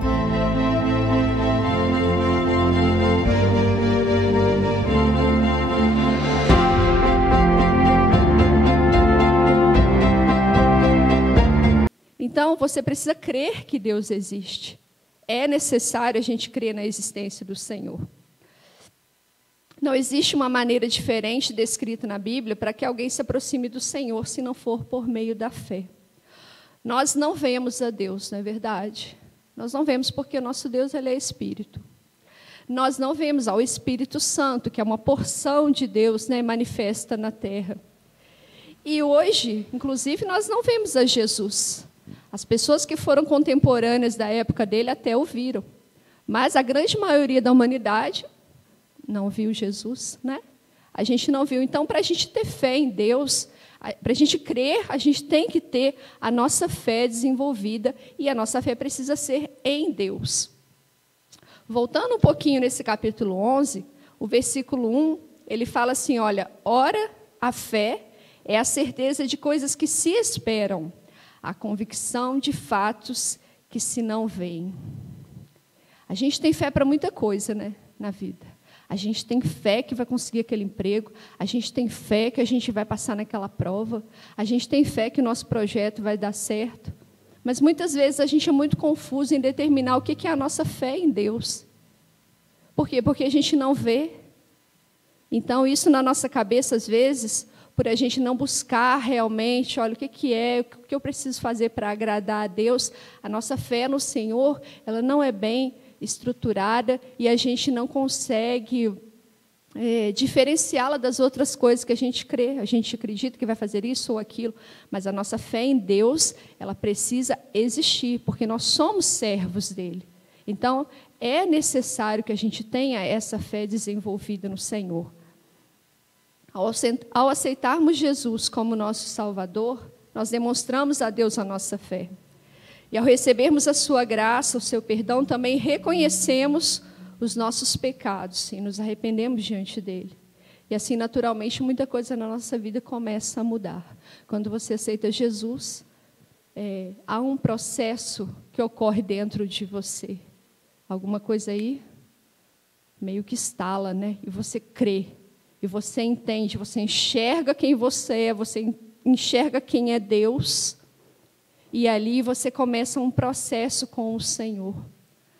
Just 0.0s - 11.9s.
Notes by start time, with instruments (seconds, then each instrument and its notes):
0.00 double bass section A1, cello section A2, viola section C4, french horn section C4 E4, violin section A4 E5, taiko, triangle
0.27 viola section C4, violin section A4 E5
0.53 viola section C4, violin section A4 E5
0.81 double bass section A1, cello section A2, viola section C4, violin section A4 E5
1.08 viola section C4, violin section A4 E5
1.22 taiko
1.35 viola section C4, violin section A4 E5
1.62 double bass section F1, cello section F2, french horn section A3 F4, viola section C4, violin section A4 F5
1.89 viola section C4, violin section A4 F5
2.17 viola section C4, violin section A4 F5
2.44 double bass section F1, cello section F2, viola section C4, violin section A4 F5
2.71 viola section C4, violin section A4 F5
2.98 viola section C4, violin section A4 F5
3.24 double bass section G1, cello section G2, viola section A#3, french horn section A#3 G4, violin section A#4 D5, taiko
3.52 viola section A#3, violin section A#4 D5
3.79 viola section A#3, violin section A#4 D5
4.06 double bass section G1, cello section G2, viola section A#3, violin section A#4 D5
4.33 viola section A#3, violin section A#4 D5
4.60 viola section A#3, violin section A#4 D5
4.87 double bass section D2, cello section D2, viola section C4, french horn section C4 F4, violin section A4 F5, cymbal swell
5.14 viola section C4, violin section A4 F5
5.41 viola section C4, violin section A4 F5
5.68 cello section D2, double bass section D2, viola section C4, violin section A4 F5
5.94 viola section C4, violin section A4 F5
6.22 viola section C4, violin section A4 F5
6.49 double bass section F1, cello section F2, viola section C4, woodwind section C4 F4 G4 F5, french horn section C4 F4, violin section G4 F5, trumpet section G4, concert bass drum, taiko, crash, sub drop
6.77 viola section C4, violin section G4 F5, taiko low-mid
7.04 viola section C4, violin section G4 F5
7.30 double bass section F1, cello section F2, viola section C4, violin section G4 F5, taiko
7.57 viola section C4, violin section G4 F5
7.85 viola section C4, violin section G4 F5
8.10 cello section D2, double bass section D2, viola section C4, violin section F4 F5, woodwind section A4, trumpet section A4, taiko
8.38 viola section C4, violin section F4 F5, taiko low-mid
8.65 viola section C4, violin section F4 F5
8.92 double bass section D2, cello section D2, viola section C4, violin section F4 F5, taiko
9.20 viola section C4, violin section F4 F5
9.46 viola section C4, violin section F4 F5
9.73 double bass section C2, cello section C2, viola section C4, french horn section C4 E4, woodwind section G4 C5 E5, violin section G4 E5, trumpet section G4, taiko
10.01 viola section C4, violin section G4 E5, taiko low-mid
10.27 viola section C4, violin section G4 E5
10.55 cello section C2, double bass section C2, viola section C4, violin section G4 E5, taiko
10.81 viola section C4, violin section G4 E5
11.09 viola section C4, violin section G4 E5
11.34 cello section D2, double bass section D2, french horn section A#3 F4, viola section A#3, woodwind section D4 F4 A#4 F5, violin section A#4 F5, trumpet section A#4, taiko
11.63 viola section A#3, violin section A#4 F5, taiko low-mid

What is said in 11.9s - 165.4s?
Então, você precisa crer que Deus existe. É necessário a gente crer na existência do Senhor. Não existe uma maneira diferente descrita na Bíblia para que alguém se aproxime do Senhor se não for por meio da fé. Nós não vemos a Deus, não é verdade? Nós não vemos porque o nosso Deus ele é Espírito. Nós não vemos ao Espírito Santo, que é uma porção de Deus né, manifesta na terra. E hoje, inclusive, nós não vemos a Jesus. As pessoas que foram contemporâneas da época dele até o viram. Mas a grande maioria da humanidade não viu Jesus, né? A gente não viu. Então, para a gente ter fé em Deus, para a gente crer, a gente tem que ter a nossa fé desenvolvida e a nossa fé precisa ser em Deus. Voltando um pouquinho nesse capítulo 11, o versículo 1, ele fala assim: olha, ora, a fé é a certeza de coisas que se esperam, a convicção de fatos que se não veem. A gente tem fé para muita coisa, né, na vida. A gente tem fé que vai conseguir aquele emprego, a gente tem fé que a gente vai passar naquela prova, a gente tem fé que o nosso projeto vai dar certo. Mas muitas vezes a gente é muito confuso em determinar o que é a nossa fé em Deus. Por quê? Porque a gente não vê. Então, isso na nossa cabeça, às vezes, por a gente não buscar realmente, olha, o que, é, o que eu preciso fazer para agradar a Deus, a nossa fé no Senhor, ela não é bem estruturada e a gente não consegue é, diferenciá-la das outras coisas que a gente crê. A gente acredita que vai fazer isso ou aquilo, mas a nossa fé em Deus, ela precisa existir, porque nós somos servos dele. Então, é necessário que a gente tenha essa fé desenvolvida no Senhor. Ao aceitarmos Jesus como nosso Salvador, nós demonstramos a Deus a nossa fé. E ao recebermos a sua graça, o seu perdão, também reconhecemos os nossos pecados e nos arrependemos diante dele. E assim, naturalmente, muita coisa na nossa vida começa a mudar. Quando você aceita Jesus, é, há um processo que ocorre dentro de você. Alguma coisa aí meio que estala, né? E você crê, e você entende, você enxerga quem você é, você enxerga quem é Deus, e ali você começa um processo com o Senhor.